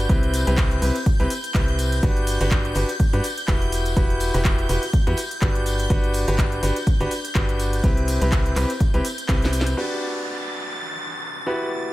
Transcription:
Already playing: G6
0.09 C2 C4 E4 G4 B4, kick, closed hi-hat
0.23 closed hi-hat
0.34 open hi-hat, tambourine
0.47 C2 C4 E4 G4 B4, closed hi-hat, tambourine
0.57 kick, clap, closed hi-hat, tambourine
0.71 closed hi-hat
0.82 C2 C4 E4 G4 B4, open hi-hat, tambourine
0.96 closed hi-hat, tambourine
1.06 kick, closed hi-hat, tambourine
1.20 C2 C4 E4 G4 B4, closed hi-hat
1.30 open hi-hat, tambourine
1.44 closed hi-hat, tambourine
1.54 C2 C4 E4 G4 B4, kick, clap, closed hi-hat, tambourine
1.68 closed hi-hat
1.78 open hi-hat, tambourine
1.92 closed hi-hat, tambourine
2.03 G1 D4 F#4 G4 B4, kick, closed hi-hat, tambourine
2.17 closed hi-hat
2.27 open hi-hat, tambourine
2.40 G1 D4 F#4 G4 B4, closed hi-hat, tambourine
2.50 kick, clap, closed hi-hat, tambourine
2.65 closed hi-hat
2.75 G1 D4 F#4 G4 B4, open hi-hat, tambourine
2.88 closed hi-hat, tambourine
3.00 kick, closed hi-hat, tambourine
3.13 G2 D4 F#4 G4 B4, closed hi-hat
3.24 open hi-hat, tambourine
3.37 closed hi-hat, tambourine
3.48 E1 E4 F#4 G4 B4, kick, clap, closed hi-hat
3.62 closed hi-hat
3.72 open hi-hat, tambourine
3.85 closed hi-hat, tambourine
3.96 E1 E4 F#4 G4 B4, kick, closed hi-hat, tambourine
4.10 closed hi-hat
4.20 open hi-hat, tambourine
4.34 E1 E4 F#4 G4 B4, closed hi-hat, tambourine
4.45 kick, clap, closed hi-hat
4.59 closed hi-hat
4.69 E1 E4 F#4 G4 B4, open hi-hat, tambourine
4.83 closed hi-hat, tambourine
4.93 kick, closed hi-hat, tambourine
5.07 E2 E4 F#4 G4 B4, closed hi-hat
5.17 open hi-hat, tambourine
5.31 closed hi-hat, tambourine
5.42 G1 D4 F#4 G4 B4, kick, clap, closed hi-hat
5.55 closed hi-hat
5.66 open hi-hat, tambourine
5.79 closed hi-hat, tambourine
5.90 G1 D4 F#4 G4 B4, kick, closed hi-hat, tambourine
6.04 closed hi-hat
6.14 open hi-hat, tambourine
6.28 G1 D4 F#4 G4 B4, closed hi-hat, tambourine
6.38 kick, clap, closed hi-hat, tambourine
6.52 closed hi-hat
6.63 G1 D4 F#4 G4 B4, open hi-hat, tambourine
6.76 closed hi-hat, tambourine
6.86 kick, closed hi-hat, tambourine
7.00 G1 D4 F#4 G4 B4, closed hi-hat
7.11 open hi-hat, tambourine
7.24 closed hi-hat, tambourine
7.35 G1 D4 F#4 G4 B4, kick, clap, closed hi-hat
7.49 closed hi-hat
7.60 open hi-hat, tambourine
7.73 closed hi-hat, tambourine
7.84 C2 C4 E4 G4 B4, kick, closed hi-hat, tambourine
7.97 closed hi-hat
8.08 open hi-hat, tambourine
8.21 C2 C4 E4 G4 B4, closed hi-hat, tambourine
8.32 kick, clap, closed hi-hat, tambourine
8.46 closed hi-hat
8.56 C2 C4 E4 G4 B4, clap, open hi-hat, tambourine
8.70 closed hi-hat, tambourine
8.80 kick, closed hi-hat, tambourine
8.94 C2 C4 E4 G4 B4, closed hi-hat
9.05 open hi-hat, tambourine
9.18 closed hi-hat, tambourine
9.29 C2 C4 E4 G4 B4, kick, snare, clap, closed hi-hat, tambourine
9.42 snare, closed hi-hat
9.53 open hi-hat, tambourine
9.61 snare
9.67 closed hi-hat, tambourine
9.77 D4 F#4 G4 B4 A6, downlifter
11.47 E4 F#4 G4 B4

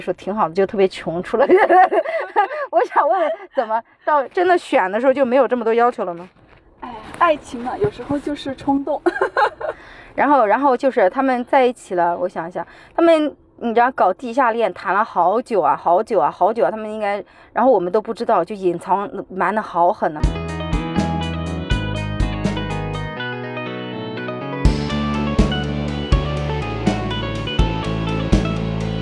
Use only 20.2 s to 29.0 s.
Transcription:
Already playing: E3 B3 G#4
20.23 E2 B4, kick, closed hi-hat
20.35 G#4
20.48 D#4, closed hi-hat
20.60 D#5
20.72 E3 G#4 B4, kick, closed hi-hat
20.96 E2 G#4, snare, closed hi-hat
21.21 E2 B4, closed hi-hat
21.34 D#5
21.46 F#2, closed hi-hat
21.58 B4
21.70 G#1 G#2 B4, kick, closed hi-hat
21.95 D#4 D#5, closed hi-hat
22.20 G#1 G#3 F#4 B4, kick, closed hi-hat
22.33 C#5
22.44 D#4, snare, closed hi-hat
22.57 B4
22.70 D#3 B3 G#4, closed hi-hat
22.94 D#4 D#5, closed hi-hat
23.17 B2 B4
23.32 G#4
23.44 D#4
23.57 D#5
23.66 F#3 A4 B4
23.92 A2 A4
24.17 B2 B4
24.28 D#5
24.41 C#3
24.53 B4
24.65 D2 D3 A3 D4 F#4 A4, kick, crash
24.90 D2 D5, ride
25.14 A4, ride
25.27 C#5
25.38 D2, kick, snare, ride
25.52 F#5
25.63 D5, ride
25.87 B4, ride
26.12 D2 D3 A3 D4 F#4 A4 C#5, kick, ride
26.25 D5
26.37 ride
26.49 A4
26.62 A1 G#4, ride
26.86 F#4, snare, ride
27.10 B4, ride
27.23 C#5
27.35 ride
27.47 B4
27.59 A1 A2 E3 A3 C#4 E4 A4, kick, ride
27.83 A1 C#5, ride
28.07 A4, ride
28.20 C#5
28.32 A1, kick, snare, ride
28.45 E5
28.56 C#5, ride
28.80 B4, ride

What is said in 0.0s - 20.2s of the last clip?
说挺好的，就特别穷，出来。我想问问，怎么到真的选的时候就没有这么多要求了吗？爱情嘛，有时候就是冲动。然后，然后就是他们在一起了。我想一想，他们。你知道搞地下恋谈了好久啊，好久啊，好久啊，他们应该，然后我们都不知道，就隐藏瞒的好狠呢。